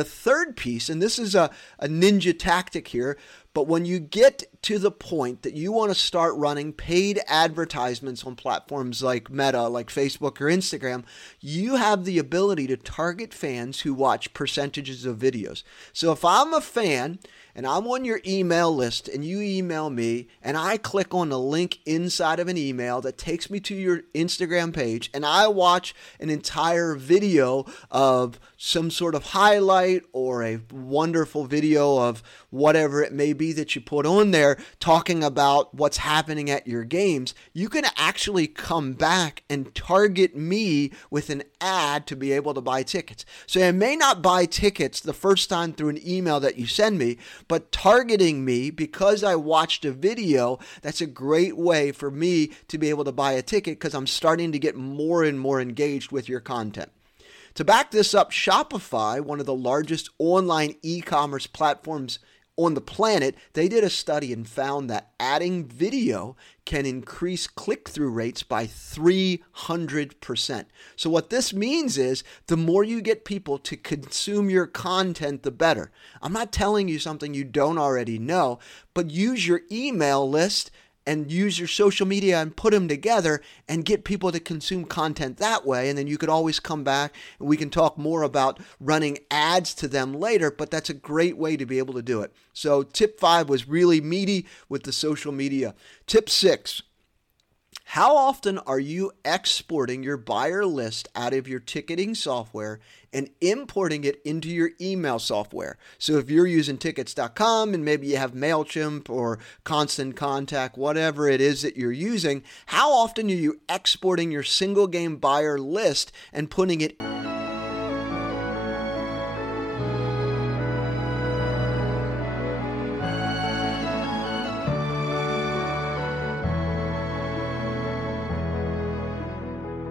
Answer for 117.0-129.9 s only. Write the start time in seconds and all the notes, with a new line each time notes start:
Already playing: A1 A2 E3 A3 C#4 A4 C#5 F#5 F#6
117.04 C#4
117.24 A3 C#4 E4 E5 E6
117.47 C#4
117.69 A4
117.88 C#4 C#5 C#6
118.08 E3 F#3 D5 F#5 D6
118.30 C#4 B4 B5
118.50 C#5 C#6
118.55 A4
118.75 C#4
118.94 E3 E4 A4 E5
119.17 C#4
119.36 F#4 A4 A5
119.58 C#4
119.77 B1 B2 G#3 D4 E4 G#4 B4 G#5
119.99 B3
120.18 F#3 G#4
120.37 B3
120.57 E3 D4 G#4 B4 B5
120.78 B3
120.98 D3 G#4
121.18 B3
121.39 B1 G#4 B4 D5
121.59 B2
121.80 G#4 A4
121.99 B3
122.19 F#3 D4 G#4 B4 E5
122.40 B3
122.60 G#3 G#4 D5
122.81 B3
123.00 A1 A2 A3 C#4 A4 C#5 F#5 F#6
123.24 C#4
123.42 A3 A4
123.63 C#4
123.83 B3 C#4 E4 E5 E6
124.04 C#4 G#5 G#6
124.25 A4 F#5 F#6
124.45 C#4 E5 E6
124.67 D2 A3 D4 F#4 A4 D5 D6
124.89 A3
125.11 G#3 A4 F#5
125.34 A3
125.54 F#3 E4 F#4
125.77 A3
125.97 D4 A4 B4 B5
126.21 A3
126.40 E1 E2 E3 C#4 E4 C#5 E5 C#6
126.44 E4 A4
126.67 A3
126.90 A4
127.13 A3
127.37 A3 E4
127.60 A3
127.84 A4
128.07 A3
128.30 E2 E3 G#3 B3 G#4
128.53 B3
128.76 G#4
128.98 B3
129.20 F#3 E4
129.43 B3
129.64 E3 G#4
129.86 B3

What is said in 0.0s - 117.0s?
the third piece, and this is a, a ninja tactic here, but when you get to the point that you want to start running paid advertisements on platforms like Meta, like Facebook or Instagram, you have the ability to target fans who watch percentages of videos. So if I'm a fan and I'm on your email list and you email me and I click on a link inside of an email that takes me to your Instagram page and I watch an entire video of some sort of highlight or a wonderful video of whatever it may be that you put on there talking about what's happening at your games, you can actually come back and target me with an ad to be able to buy tickets. So I may not buy tickets the first time through an email that you send me, but targeting me because I watched a video, that's a great way for me to be able to buy a ticket because I'm starting to get more and more engaged with your content. To back this up, Shopify, one of the largest online e commerce platforms on the planet, they did a study and found that adding video can increase click through rates by 300%. So, what this means is the more you get people to consume your content, the better. I'm not telling you something you don't already know, but use your email list and use your social media and put them together and get people to consume content that way. And then you could always come back and we can talk more about running ads to them later, but that's a great way to be able to do it. So, tip five was really meaty with the social media. Tip six how often are you exporting your buyer list out of your ticketing software and importing it into your email software? So if you're using tickets.com and maybe you have MailChimp or Constant Contact, whatever it is that you're using, how often are you exporting your single game buyer list and putting it